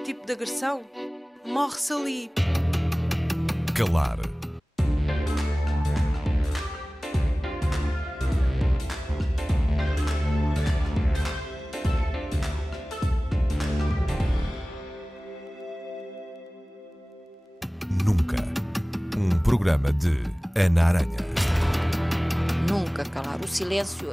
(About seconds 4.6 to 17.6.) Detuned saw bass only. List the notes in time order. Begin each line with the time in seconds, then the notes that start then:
4.79 D2
4.97 D2
5.26 D2
5.85 D2
6.26 D2
7.14 D2
7.62 D2
8.20 C2
9.09 D2
9.49 D2
9.68 D2
9.97 D2
10.56 D2
10.96 D2
11.85 D2
12.32 D2
13.50 D2
14.20 D1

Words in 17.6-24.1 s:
Nunca. Um programa de Ana Aranha. Nunca calar. O silêncio